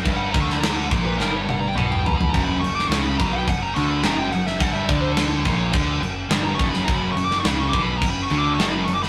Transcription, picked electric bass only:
\new Staff \with { instrumentName = "Picked electric bass" } { \clef bass \time 4/4 \tempo 4 = 105 g,,8 d,4 ais,,8 g,,4 b,,4 | fis,,8 fis,,8 cis,8 b,,8 fis,,8 d,8 fis,,8 fis,,8 | g,,8 d,4 ais,,8 d,8 fis,,8 g,,8 fis,,8 | fis,,8 fis,,8 cis,8 b,,8 fis,,8 d,8 fis,,8 fis,,8 | }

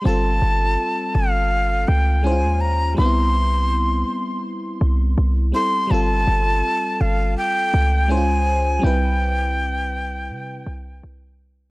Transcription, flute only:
\new Staff \with { instrumentName = "Flute" } { \time 4/4 \key c \major \tempo 4 = 82 a''4. f''4 g''8 aes''8 bes''8 | c'''2 r4. c'''8 | a''4. f''8 g''4 aes''4 | g''2. r4 | }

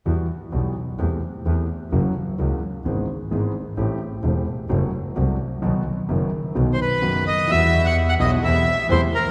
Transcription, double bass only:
\new Staff \with { instrumentName = "Double bass" } { \clef bass \time 4/4 \key e \minor \tempo 4 = 129 e,8 r8 b,,8 r8 e,8 r8 e,8 r8 | fis,,8 r8 cis,8 r8 gis,,8 r8 gis,,8 r8 | a,,8 r8 e,,8 r8 fis,,8 r8 c,8 r8 | b,,8 r8 fis,,8 r8 b,,8 r4. |
e,4. b,,8 e,8 r8 e,8 r8 | }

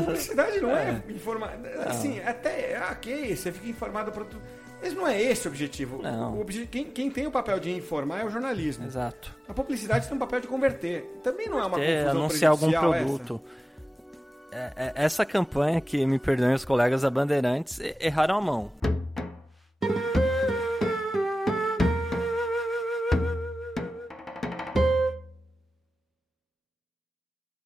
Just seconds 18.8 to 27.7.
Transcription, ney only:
\new Staff \with { instrumentName = "Ney" } { \time 9/8 \tempo 4. = 61 r4. bes'8 c''8 bes'8 a'8 g'8 a'8 | bes'2.~ bes'8 r4 | c''8 r1 | }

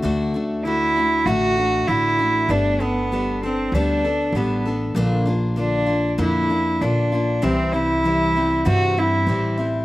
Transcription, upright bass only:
\new Staff \with { instrumentName = "Upright bass" } { \clef bass \time 4/4 \key d \mixolydian \tempo 4 = 97 d,2 a,,4 a,,4 | g,,2 d,4 a,,4 | bes,,2 f,4 bes,,4 | c,2 g,4 a,,4 | }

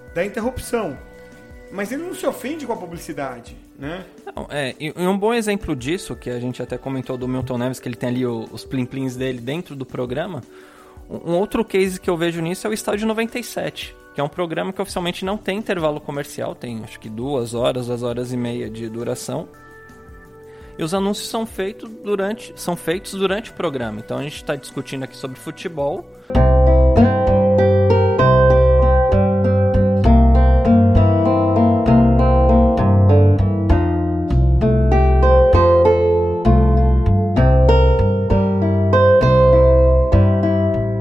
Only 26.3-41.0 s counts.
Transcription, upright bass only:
\new Staff \with { instrumentName = "Upright bass" } { \clef bass \time 12/8 \key c \mixolydian \tempo 4. = 65 c,4 g,8 g,4. c,4. g,4 g,8 | c,4 g,8 g,4. c,4. g,4 g,8 | f,4 c,8 c,4. f,4. c,4 g,8 | c,4 g,8 g,4. c,4. g,4 a,,8 | }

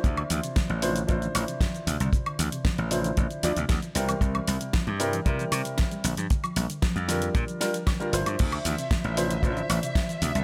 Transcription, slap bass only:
\new Staff \with { instrumentName = "Slap bass" } { \clef bass \time 4/4 \key d \minor \tempo 4 = 115 d,16 r16 d,16 r8 a,,8 r16 a,,16 r16 a,,16 r8. d,16 c,16 | r8 d,16 r8 a,,8 r16 a,,16 r16 d,16 d,16 d,16 r16 c,16 r16 | c,16 r16 c,16 r8 g,8 r16 c16 r16 c16 r8. bes,,16 g,16 | r8 bes,,16 r8 f,8 r16 bes,16 r4 r16 g,,16 g,16 |
d,16 r16 d,16 r8 a,,8 r16 a,,16 r16 a,,16 r8. d,16 c,16 | }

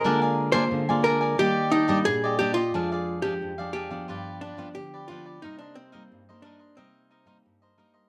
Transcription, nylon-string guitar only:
\new Staff \with { instrumentName = "Nylon-string guitar" } { \clef bass \time 4/4 \key c \minor \tempo 4 = 89 << { <aes bes f'>8. <aes bes f'>8 <aes bes f'>8. <g bes>8. <g bes d'>8. <g bes d'>16 r16 | <f aes d'>8. <f aes d'>8 <f aes d'>8 <f b d'>4 <f b d'>8. <f b d'>8 | <g bes ees'>8. <g bes ees'>8 <g bes ees'>8. <g bes ees'>8. <g bes ees'>8. <g bes ees'>8 | } \\ { d4 d4 ees4 bes,4 | f,4 f,4 g,4 d4 | c4 g,4 c4 g,4 | } >> }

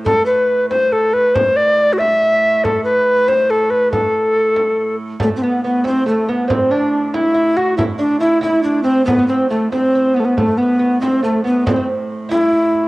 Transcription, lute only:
\new Staff \with { instrumentName = "Lute" } { \time 6/8 \key a \dorian \tempo 4. = 93 r2. | r2. | r2. | r2. |
a8 b8 b8 c'8 a8 b8 | c'8 d'4 e'8 e'8 fis'8 | e'8 d'8 e'8 e'4 c'8 | b32 b32 b16 c'8 a8 c'8 c'8 b8 |
a8 b8 b8 c'8 a8 b8 | c'32 c'32 c'16 r4 e'4. | }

